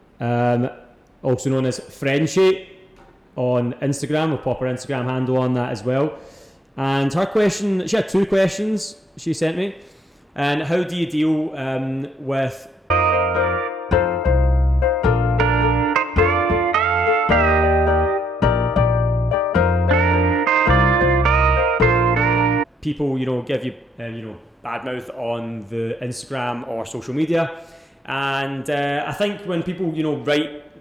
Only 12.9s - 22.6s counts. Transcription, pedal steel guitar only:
12.90 13.67 A#4 medium
12.90 13.40 D#5 medium
13.40 13.67 D5 medium
15.40 15.91 D4 medium
15.40 15.95 A#4 medium
15.96 16.02 D#4 medium
15.96 16.01 C5 medium
16.18 16.70 F4 medium
16.18 16.70 D5 medium
16.74 17.26 A4 medium
16.74 17.31 F5 medium
17.31 18.16 G4 medium
17.31 18.16 D#5 medium
19.91 20.42 D4 medium
19.91 20.46 A#4 medium
20.47 20.67 D#4 medium
20.47 20.69 C5 medium
20.69 21.20 F4 medium
20.69 21.25 D5 medium
21.25 21.77 A#4 medium
21.25 21.77 D#5 medium
21.82 22.13 F4 medium
21.82 22.15 C5 medium
22.16 22.64 D4 medium
22.16 22.64 A#4 medium

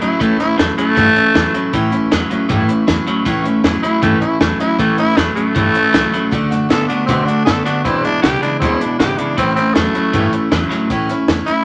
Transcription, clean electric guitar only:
0.01 0.18 A2 medium
0.01 0.19 F#3 loud
0.19 0.54 A2 medium
0.19 0.54 E3 medium
0.57 0.75 A2 medium
0.57 0.75 F#3 loud
0.78 0.94 A2 medium
0.78 0.95 F#3 medium
0.96 1.30 A2 medium
0.96 1.31 E3 medium
1.35 1.52 A2 medium
1.35 1.52 F#3 medium
1.54 1.71 A2 medium
1.54 1.71 F#3 medium
1.74 2.08 A2 medium
1.74 2.08 E3 medium
2.11 2.29 A2 medium
2.11 2.29 F#3 loud
2.30 2.48 A2 medium
2.30 2.48 F#3 medium
2.49 2.84 A2 medium
2.49 2.84 E3 medium
2.87 3.05 A2 medium
2.87 3.05 F#3 medium
3.07 3.24 A2 medium
3.07 3.24 F#3 medium
3.25 3.60 A2 medium
3.25 3.60 E3 medium
3.64 3.81 A2 loud
3.64 3.82 F#3 medium
3.83 4.00 A2 medium
3.83 4.01 F#3 medium
4.02 4.37 A2 medium
4.02 4.37 E3 medium
4.41 4.58 A2 medium
4.41 4.58 F#3 medium
4.61 4.77 A2 medium
4.61 4.78 F#3 medium
4.79 5.13 A2 medium
4.79 5.14 E3 medium
5.17 5.34 A2 medium
5.17 5.35 F#3 medium
5.36 5.54 A2 medium
5.36 5.54 F#3 medium
5.55 5.90 A2 medium
5.55 5.90 E3 medium
5.93 6.11 A2 medium
5.93 6.11 F#3 medium
6.13 6.30 A2 medium
6.13 6.30 F#3 medium
6.33 6.67 D3 medium
6.33 6.67 A3 medium
6.70 6.87 D3 medium
6.70 6.88 B3 loud
6.90 7.07 D3 medium
6.90 7.07 B3 medium
7.09 7.43 D3 medium
7.09 7.43 A3 loud
7.46 7.64 D3 medium
7.46 7.64 B3 medium
7.65 7.83 D3 medium
7.65 7.83 B3 medium
7.84 8.19 E2 medium
7.84 8.19 B2 medium
8.22 8.40 E2 medium
8.22 8.40 C#3 loud
8.41 8.59 E2 medium
8.41 8.59 C#3 medium
8.61 8.95 E2 medium
8.61 8.96 B2 medium
9.00 9.17 E2 medium
9.00 9.17 C#3 medium
9.19 9.36 E2 medium
9.19 9.36 C#3 medium
9.37 9.72 A2 medium
9.37 9.72 E3 medium
9.76 9.93 A2 medium
9.76 9.93 F#3 loud
9.94 10.12 A2 medium
9.94 10.12 F#3 medium
10.13 10.48 A2 medium
10.13 10.48 E3 medium
10.51 10.68 A2 medium
10.51 10.70 F#3 medium
10.70 10.88 A2 medium
10.70 10.88 F#3 medium

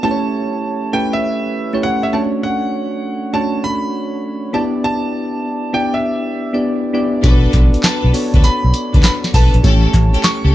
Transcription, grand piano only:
0.03 0.96 A5 loud
0.93 1.12 G5 loud
1.13 1.70 E5 loud
1.83 2.04 F#5 loud
2.03 2.14 E5 medium
2.13 2.20 A5 medium
2.43 3.36 F#5 medium
3.34 3.65 A5 loud
3.64 4.50 B5 loud
4.54 4.61 A5 medium
4.84 5.77 A5 loud
5.74 5.95 G5 medium
5.94 6.50 E5 medium
7.84 8.46 A5 medium
8.44 9.00 B5 loud
9.04 9.11 B5 loud
9.34 10.27 A5 loud
10.24 10.54 C#6 loud

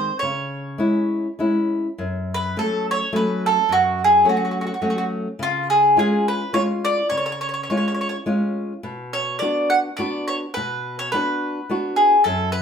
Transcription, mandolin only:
0.00 0.18 C5 medium
0.19 1.33 C#5 medium
2.34 2.57 B4 medium
2.59 2.85 A4 medium
2.91 3.14 C#5 medium
3.16 3.45 B4 medium
3.46 3.72 A4 medium
3.72 4.02 F#4 medium
4.04 4.29 G#4 medium
4.29 4.35 F#4 medium
4.37 4.42 F#4 soft
4.45 4.50 F#4 soft
4.51 4.57 F#4 soft
4.61 4.65 F#4 soft
4.67 4.72 F#4 soft
4.74 4.79 F#4 soft
4.82 4.87 F#4 soft
4.90 4.95 F#4 medium
4.98 5.03 F#4 soft
5.43 5.70 F4 medium
5.70 5.97 G#4 medium
5.99 6.25 G#4 medium
6.28 6.52 B4 medium
6.54 6.62 C#5 loud
6.85 7.09 D5 loud
7.10 7.16 C#5 medium
7.17 7.25 C#5 medium
7.26 7.31 C#5 medium
7.32 7.40 C#5 medium
7.41 7.48 C#5 medium
7.49 7.52 C#5 medium
7.54 7.62 C#5 medium
7.63 7.69 C#5 medium
7.70 7.76 C#5 medium
7.77 7.86 C#5 soft
7.88 7.93 C#5 soft
7.95 8.00 C#5 soft
8.01 8.08 C#5 medium
8.09 8.16 C#5 medium
9.13 9.39 C#5 medium
9.39 9.68 D5 medium
9.70 9.77 F#5 medium
9.97 10.27 D5 medium
10.28 10.35 C#5 medium
10.54 10.96 B4 medium
10.99 11.12 C#5 medium
11.12 12.01 B4 medium
11.96 12.22 G#4 medium
12.24 12.52 A4 medium
12.52 12.61 B4 medium

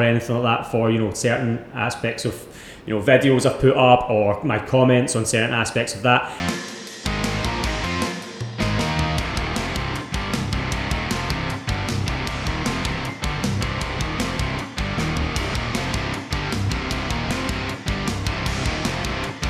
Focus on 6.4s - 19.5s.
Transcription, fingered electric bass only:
7.06 7.42 G#1 loud
7.45 7.63 A#1 loud
7.64 7.82 G#1 loud
7.83 8.01 F2 medium
8.62 8.79 G#1 loud
8.80 9.16 D#2 loud
9.19 9.36 C1 medium
9.38 9.56 D#1 medium
9.57 9.75 F1 loud
9.76 9.94 C1 medium
10.14 10.32 G1 medium
10.35 10.52 C1 medium
10.53 10.71 C1 medium
10.72 10.90 C1 medium
10.91 11.09 D#1 medium
11.11 11.29 F1 medium
11.31 11.49 C1 medium
11.70 11.87 G1 loud
11.89 12.07 C1 medium
12.08 12.26 C1 medium
12.27 12.45 C1 medium
12.47 12.64 D#1 medium
12.66 12.84 F1 loud
12.85 13.03 C1 loud
13.24 13.42 G1 medium
13.43 13.61 C1 medium
13.63 13.80 C1 medium
13.82 14.00 C1 medium
14.01 14.18 D#1 medium
14.18 14.37 F1 loud
14.39 14.57 C1 medium
14.79 14.96 G1 medium
14.97 15.33 D#1 medium
15.36 15.54 C1 loud
15.55 15.73 D#1 medium
15.75 15.93 F1 medium
15.94 16.12 C1 medium
16.33 16.51 G1 medium
16.53 16.71 C1 medium
16.71 16.90 C1 medium
16.91 17.09 C1 medium
17.11 17.27 D#1 medium
17.28 17.47 F1 loud
17.49 17.67 C1 medium
17.89 18.06 G1 medium
18.07 18.25 C1 medium
18.27 18.45 C1 medium
18.46 18.64 C1 medium
18.66 18.84 D#1 medium
18.85 19.03 F1 loud
19.05 19.23 C1 medium
19.44 19.50 G1 medium

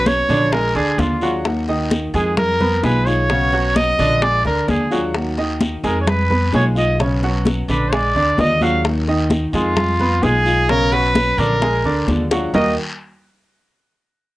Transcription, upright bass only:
0.00 0.22 B1 medium
0.29 0.72 A#1 medium
0.75 0.96 D2 medium
0.98 2.07 D#2 medium
2.14 2.79 F2 loud
2.83 3.92 B1 medium
3.99 4.42 A#1 loud
4.45 4.66 D2 medium
4.68 5.77 D#2 medium
5.84 6.49 F2 loud
6.53 7.62 B1 medium
7.68 8.12 A#1 medium
8.14 8.36 D2 medium
8.38 9.47 D#2 medium
9.53 10.19 F2 loud
10.22 11.32 B1 medium
11.38 11.81 A#1 loud
11.84 12.06 D2 medium
12.07 12.48 D#2 medium
12.53 12.75 D#2 medium

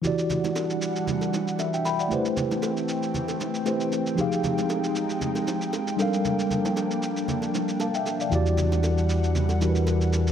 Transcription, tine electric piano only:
0.02 2.06 E3 medium
0.02 2.07 E4 medium
0.02 2.07 F#4 medium
0.06 2.08 G4 medium
0.06 1.58 D5 medium
1.60 1.73 E5 medium
1.74 1.85 E5 medium
1.74 1.85 G5 medium
1.85 1.99 G5 medium
1.85 1.99 B5 medium
2.00 2.25 D5 medium
2.00 2.24 F#5 medium
2.08 3.62 A3 medium
2.08 3.63 E4 medium
2.08 3.63 G4 medium
2.13 3.64 B4 medium
2.13 3.65 C5 medium
3.65 4.17 A3 medium
3.65 4.18 E4 soft
3.65 4.17 G4 soft
3.65 4.19 B4 soft
3.65 4.19 C5 medium
4.15 5.94 F3 medium
4.15 5.95 D#4 medium
4.15 5.96 G4 medium
4.20 5.96 G#4 medium
4.20 5.97 F5 medium
5.97 8.01 G3 medium
5.97 8.01 D4 medium
5.97 8.02 A4 medium
6.01 8.03 A#4 medium
6.01 7.53 F5 medium
7.80 7.94 F5 medium
7.80 7.94 A5 medium
7.95 8.19 E5 medium
7.95 8.19 G5 medium
8.21 8.34 D5 medium
8.21 8.45 F5 medium
8.30 9.57 E3 medium
8.30 9.58 E4 medium
8.30 9.59 F#4 medium
8.34 9.59 G4 medium
8.34 9.60 D5 medium
9.60 10.32 E3 medium
9.60 10.32 E4 soft
9.60 10.32 F#4 soft
9.60 10.32 G4 medium
9.60 9.69 A#4 soft
9.69 10.32 B4 medium

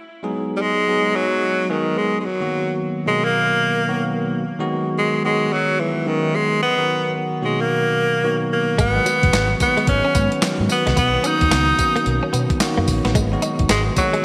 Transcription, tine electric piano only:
0.23 0.62 F#3 loud
0.23 0.62 G#3 medium
0.23 0.62 B3 medium
0.23 0.62 D#4 medium
0.23 0.62 G#4 loud
0.87 1.39 F#3 medium
0.87 1.39 G#3 medium
0.87 1.39 B3 medium
0.87 1.39 D#4 medium
0.87 1.39 G#4 medium
1.69 2.14 F#3 medium
1.69 2.15 G#3 medium
1.69 2.15 B3 medium
1.69 2.15 D#4 medium
1.69 2.15 G#4 medium
2.41 2.79 D#3 medium
2.41 2.80 F#3 medium
2.41 2.80 A#3 medium
2.41 2.80 B3 medium
2.41 2.80 F#4 loud
3.06 3.58 B2 medium
3.06 3.57 D#3 medium
3.06 3.57 F#3 medium
3.06 3.57 A#3 medium
3.06 3.58 D#4 medium
3.88 4.33 D#3 medium
3.88 4.33 F#3 medium
3.88 4.33 A#3 medium
3.88 4.33 B3 medium
3.88 4.33 F#4 loud
4.59 4.98 D#3 loud
4.59 4.98 F#3 loud
4.59 4.98 G#3 loud
4.59 4.98 B3 medium
4.59 4.99 F#4 loud
5.24 5.75 D#3 medium
5.24 5.76 F#3 medium
5.24 5.76 G#3 medium
5.24 5.76 B3 medium
5.24 5.76 F#4 medium
6.06 6.51 D#3 medium
6.06 6.51 F#3 medium
6.06 6.51 G#3 medium
6.06 6.51 B3 medium
6.06 6.51 C#4 medium
6.77 7.16 D#3 medium
6.77 7.16 F#3 medium
6.77 7.16 B3 medium
6.77 7.17 F#4 loud
6.77 7.16 A#4 medium
7.42 7.94 B2 medium
7.42 7.93 D#3 medium
7.42 7.93 F#3 medium
7.42 7.94 A#3 medium
7.42 7.94 F#4 medium
8.24 8.69 D#3 medium
8.24 8.69 F#3 medium
8.24 8.69 A#3 medium
8.24 8.69 B3 medium
8.24 8.69 F#4 loud
8.95 9.34 D#3 medium
8.95 9.34 F#3 medium
8.95 9.34 G#3 medium
8.95 9.35 B3 medium
8.95 9.35 F#4 loud
9.60 10.11 D#3 medium
9.60 10.12 F#3 medium
9.60 10.12 G#3 medium
9.60 9.69 A#3 medium
9.60 10.12 F#4 medium
9.68 10.15 B3 medium
10.42 10.87 D#3 medium
10.42 10.87 F#3 medium
10.42 10.87 G#3 medium
10.42 10.88 B3 medium
10.42 10.88 F#4 medium
11.14 11.53 D#3 medium
11.14 11.53 F#3 medium
11.14 11.53 A#3 medium
11.14 11.53 B3 medium
11.14 11.53 F#4 medium
11.79 12.30 D#3 medium
11.79 12.30 F#3 medium
11.79 12.30 A#3 medium
11.79 12.30 B3 medium
11.79 12.31 C#4 medium
12.61 13.06 D#3 medium
12.61 13.06 F#3 medium
12.61 13.06 A#3 medium
12.61 13.06 B3 medium
12.61 13.06 F#4 loud
13.32 13.71 D#3 loud
13.32 13.71 F#3 loud
13.32 13.71 G#3 medium
13.32 13.71 B3 medium
13.32 13.71 F#4 loud
13.97 14.25 D#3 medium
13.97 14.25 F#3 medium
13.97 14.25 G#3 medium
13.97 14.05 A#3 medium
13.97 14.25 F#4 loud
14.04 14.25 B3 medium

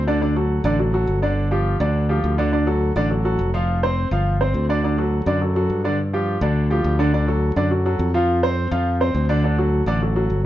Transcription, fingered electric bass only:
0.00 0.59 D2 medium
0.64 1.05 A1 loud
1.07 1.74 G1 medium
1.80 2.20 D2 loud
2.24 2.90 D2 medium
2.96 3.36 A1 loud
3.39 4.06 F1 loud
4.11 4.51 G1 loud
4.54 5.21 D2 loud
5.26 5.67 F#2 loud
5.70 6.36 G2 medium
6.41 6.82 D2 loud
6.84 7.51 D2 loud
7.56 7.97 F#2 loud
7.99 8.66 F2 loud
8.71 9.12 F2 loud
9.15 9.81 D2 loud
9.86 10.27 A1 loud
10.30 10.46 G1 medium

